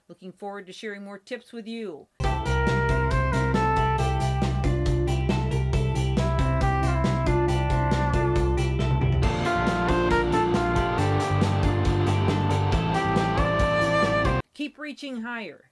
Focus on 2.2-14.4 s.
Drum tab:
CC |----------------|----------------|----------------|----------------|
HH |x-x-x-x-x-x-x-x-|x-x-x-x-x-x-x-x-|x-x-x-x-x-x-x-x-|x-x-x-x-x-x-----|
SD |----o-----o-o---|----o-------o---|----o-------o---|----o-------o---|
T1 |----------------|----------------|----------------|-------------o--|
T2 |----------------|----------------|----------------|--------------o-|
FT |----------------|----------------|----------------|---------------o|
BD |o-----o-o-----o-|------o-o-------|o-----o-o-----o-|--o---o-o-------|

CC |x---------------|----------------|----------------|
HH |--x-x-x-x-x-x-x-|x-x-x-x-x-x-x-x-|x-x-x-x-x-x-x-x-|
SD |----o-----o-o---|----o-----o-o---|----o-------o---|
T1 |----------------|----------------|----------------|
T2 |----------------|----------------|----------------|
FT |----------------|----------------|----------------|
BD |o-----o-o-----o-|------o-o-------|o-----o-o-----o-|